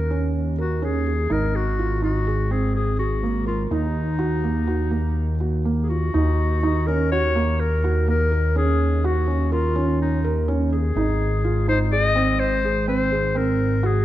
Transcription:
Already playing: analog synth bass D#2, clarinet A#4
0.10 felt piano C#4
0.58 clarinet F#4, felt piano A#4
0.82 felt piano C#4, clarinet G#4
1.06 felt piano G#4
1.30 analog synth bass G#1, felt piano D#4, clarinet A#4
1.56 clarinet F#4
1.79 felt piano F4
2.02 felt piano D#4, clarinet F#4
2.27 felt piano G#4
2.51 felt piano C4, clarinet G#4
2.76 clarinet G#4
2.99 clarinet F#4, felt piano G#4
3.23 felt piano A#3
3.46 clarinet F4, felt piano A#4
3.65 clarinet F4
3.71 analog synth bass D#2, felt piano D#4, clarinet D#4
4.19 felt piano F#4
4.44 felt piano A#3
4.67 felt piano F#4
4.91 felt piano A#3
5.40 felt piano F#4
5.65 felt piano A#3
5.83 clarinet G#4
5.89 felt piano F4, clarinet F#4
6.14 analog synth bass D#2, felt piano D#4
6.63 felt piano D#4
6.87 felt piano C#4, clarinet A#4
7.12 felt piano F#4, clarinet C#5
7.36 felt piano A#3
7.60 clarinet A#4
7.84 felt piano F#4
8.08 felt piano A#3, clarinet A#4
8.32 felt piano A#4
8.56 felt piano C#4, clarinet G#4
9.04 felt piano F#4, clarinet F#4
9.27 felt piano C#4
9.52 clarinet F4, felt piano A#4
9.76 felt piano C#4
10.02 clarinet D#4
10.24 felt piano A#4
10.48 felt piano C#4
10.72 clarinet G#4, felt piano G#4
10.96 analog synth bass G#1, felt piano D#4
11.44 felt piano F4
11.68 felt piano D#4, clarinet C5
11.92 felt piano G#4, clarinet D#5
12.15 felt piano C4
12.40 clarinet C5
12.65 felt piano G#4
12.88 felt piano C4, clarinet C5
13.12 felt piano G#4
13.35 felt piano C4, clarinet A#4
13.83 felt piano F#4, clarinet G#4

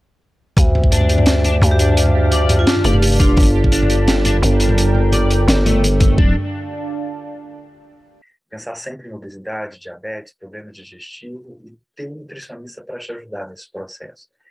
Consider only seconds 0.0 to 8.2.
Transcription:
0.57 808-style bass D2, analog synth pad D4, synth texture G4, kick, closed hi-hat, mid tom
0.67 analog synth pad D5
0.75 mid tom
0.84 kick
0.92 clean electric guitar D4, closed hi-hat
0.98 analog synth pad A5, mid tom
1.09 closed hi-hat
1.18 mid tom
1.26 snare, closed hi-hat
1.31 analog synth pad F5
1.44 clean electric guitar D4, closed hi-hat, mid tom
1.62 808-style bass D2, closed hi-hat, mid tom
1.71 vibraphone G4
1.79 clean electric guitar D4, closed hi-hat
1.89 mid tom
1.97 closed hi-hat
2.06 mid tom
2.31 clean electric guitar D5, closed hi-hat, mid tom
2.49 closed hi-hat, mid tom
2.59 vibraphone F4
2.67 snare, closed hi-hat
2.76 mid tom
2.84 808-style bass F1, clean electric guitar D5, closed hi-hat
2.93 mid tom
3.02 closed hi-hat
3.07 closed hi-hat
3.12 closed hi-hat
3.16 clean electric guitar F4, closed hi-hat
3.20 vibraphone D4, kick, closed hi-hat, mid tom
3.29 vibraphone D4
3.37 808-style bass G1, analog synth pad G3, kick, closed hi-hat, mid tom
3.40 closed hi-hat
3.42 closed hi-hat
3.64 kick, mid tom
3.72 clean electric guitar D4, closed hi-hat
3.82 mid tom
3.90 closed hi-hat
4.00 analog synth pad A#4
4.08 analog synth pad G5, snare, closed hi-hat, mid tom
4.25 clean electric guitar D4, closed hi-hat, mid tom
4.43 808-style bass G1, closed hi-hat
4.60 clean electric guitar D4, closed hi-hat
4.69 mid tom
4.78 closed hi-hat
4.95 mid tom
5.12 clean electric guitar D5, closed hi-hat, mid tom
5.30 closed hi-hat
5.48 808-style bass G1, snare, closed hi-hat
5.58 mid tom
5.63 clean electric guitar A3, closed hi-hat, mid tom
5.69 mid tom
5.83 closed hi-hat, mid tom
6.00 clean electric guitar A3, kick, closed hi-hat, mid tom
6.18 808-style bass D1, clean electric guitar D4, analog synth pad D4, kick
6.24 analog synth pad D5
6.29 analog synth pad F5
6.34 analog synth pad A5

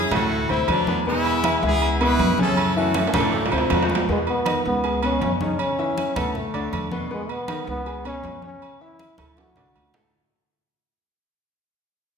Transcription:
Already playing: horn section C#4 E4 G#4
0.11 upright bass D2, grand piano A2 A3 A4, horn section A3 C4 F#4, high conga, low conga, low agogo
0.31 high conga
0.49 upright bass D2, grand piano C3 C4 C5, horn section E4, high conga, low agogo
0.68 upright bass E2, horn section F#3 A3 D4, high conga, low agogo
0.87 grand piano B3 B4 B5, high conga
1.06 grand piano B2 B3 B4, horn section G#3 B3 E4, high conga
1.25 high conga, low agogo
1.44 grand piano E3 E4 E5, high conga, low agogo
1.63 upright bass C#2, grand piano E3 E4 E5, horn section B3 E4 G#4
1.82 high conga, low agogo
2.00 grand piano B2 B3 B4, horn section E4 G#4 B4, high conga, low agogo
2.19 upright bass F#2, high conga, low agogo
2.38 grand piano C#3 C#4 C#5, horn section C#4 E4 A4, high conga
2.57 high conga, low agogo
2.76 grand piano E3 E4 E5, horn section A3 C#4 F#4, high conga
2.94 high conga, high timbale, low agogo
3.07 high timbale
3.14 upright bass D2, grand piano A2 A3 A4, horn section F#3 A3 D4, high conga, low conga, low agogo
3.20 high timbale
3.33 high conga, high timbale
3.46 low timbale
3.52 upright bass D2, grand piano C3 C4 C5, horn section E4, high conga, low agogo
3.58 low timbale
3.70 upright bass E2, horn section A3 C4 F#4, high conga, low timbale, low agogo
3.83 low timbale
3.89 grand piano B3 B4 B5, high conga
3.95 low timbale
4.08 upright bass E2, grand piano B2 B3 B4, trombone G#3, high conga
4.27 trombone B3, high conga, low agogo
4.46 grand piano D#3 D#4 D#5, high conga, low agogo
4.65 upright bass C#2, trombone B3
4.84 grand piano G#3 G#4 G#5, high conga, low agogo
5.03 grand piano B2 B3 B4, trombone C#4, high conga, low agogo
5.21 upright bass F#2, trombone C#4, high conga, low timbale, low agogo
5.41 grand piano C#3 C#4 C#5, trombone D#4, high conga
5.59 trombone C#4, high conga, low agogo
5.79 grand piano E3 E4 E5, high conga
5.98 high conga, low agogo
6.16 upright bass D2, grand piano A3 A4 A5, trombone B3, high conga, low conga, low agogo
6.35 trombone A3, high conga, low conga
6.54 upright bass D2, grand piano D3 D4 D5, high conga, low agogo
6.73 upright bass E2, high conga, low agogo
6.92 grand piano B2 B3 B4, high conga
7.11 grand piano B2 B3 B4, trombone G#3, high conga
7.29 trombone B3, high conga, low agogo
7.48 grand piano D#3 D#4 D#5, high conga, low agogo
7.67 upright bass C#2, trombone B3
7.86 grand piano G#3 G#4 G#5, high conga, low agogo
8.05 grand piano B2 B3 B4, trombone C#4, high conga, low agogo
8.24 upright bass F#2, high conga, low timbale, low agogo
8.42 grand piano C#3 C#4 C#5, trombone C#4, high conga
8.61 high conga, low agogo
8.80 grand piano E3 E4 E5, trombone E4, high conga
8.99 high conga, low agogo
9.18 upright bass D2, grand piano A3 A4 A5, trombone E4, high conga, low conga, low agogo
9.37 trombone F#4, high conga, high timbale
9.56 upright bass C2, grand piano D3 D4 D5, low conga, high timbale, low agogo
9.76 upright bass D2, low timbale, low agogo
9.94 grand piano A2 A3 A4, low conga, low timbale

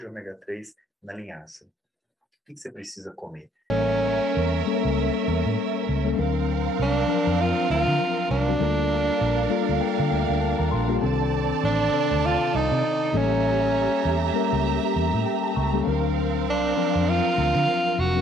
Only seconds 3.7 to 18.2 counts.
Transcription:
Already playing: fingered electric bass A1, tine electric piano G3 A#3 C#4 A4, tenor saxophone C#4, string section C#4 A#4 E5
4.37 fingered electric bass E2
4.66 tine electric piano G3 A#3 C#4 A4
4.85 fingered electric bass C#2
5.28 fingered electric bass E2
5.45 fingered electric bass A2
5.89 fingered electric bass C#2
6.04 tine electric piano G3 A#3 C#4 A4
6.17 fingered electric bass D2, tine electric piano F#3 C4 D4 A#4, string section C4 A#4 F5
6.79 fingered electric bass C2, tenor saxophone D4
7.08 tine electric piano F3 C4 D4 A#4
7.27 fingered electric bass F2
7.41 tenor saxophone F4
7.70 fingered electric bass D2, tenor saxophone F4
7.88 fingered electric bass D3
8.30 fingered electric bass C2, tenor saxophone D4
8.47 tine electric piano F#3 C4 D4 F#4
8.59 fingered electric bass D2, tine electric piano G3 A#3 F4 A4, string section D4 A#4 F5
9.21 fingered electric bass A#1
9.49 tine electric piano G3 A#3 F4 A4 F5
9.69 fingered electric bass D2
9.81 tine electric piano G5
9.98 fingered electric bass D3, tine electric piano F5
10.10 fingered electric bass D2, tine electric piano G5
10.29 fingered electric bass D2
10.41 tine electric piano A5
10.59 fingered electric bass D#2, tine electric piano A#5
10.71 fingered electric bass A#1, tine electric piano C6
10.88 tine electric piano G3 A#3 F4 G4
11.01 fingered electric bass C2, tine electric piano D#3 C4 D4 A4, string section C4 D5 A5
11.64 fingered electric bass A1, tenor saxophone D4
11.92 tine electric piano C3 C4 A4 D5
12.11 fingered electric bass D2
12.26 tenor saxophone F4
12.55 fingered electric bass C2, tenor saxophone D#4
12.71 fingered electric bass C3
13.13 fingered electric bass A1, tine electric piano G3 A#3 C#4 A4, string section G4 E5 A#5
13.17 tenor saxophone C#4
14.05 fingered electric bass E2
14.34 tine electric piano G3 A#3 C#4 A#4
14.53 fingered electric bass C#2
14.96 fingered electric bass E2
15.14 fingered electric bass A2
15.26 tine electric piano G5
15.43 tine electric piano A5
15.56 fingered electric bass C#2, tine electric piano C#6
15.73 tine electric piano G3 A#3 C#4 A4
15.86 fingered electric bass D2, tine electric piano F#3 C4 D4 A#4, string section C4 A#4 F5
16.47 fingered electric bass C2, tenor saxophone D4
16.77 tine electric piano F3 C4 D4 A#4
16.95 fingered electric bass F2
17.10 tenor saxophone F4
17.38 fingered electric bass D2
17.55 fingered electric bass D3
17.99 fingered electric bass F1, tenor saxophone F#4
18.15 tine electric piano F#3 C4 D4 A#4

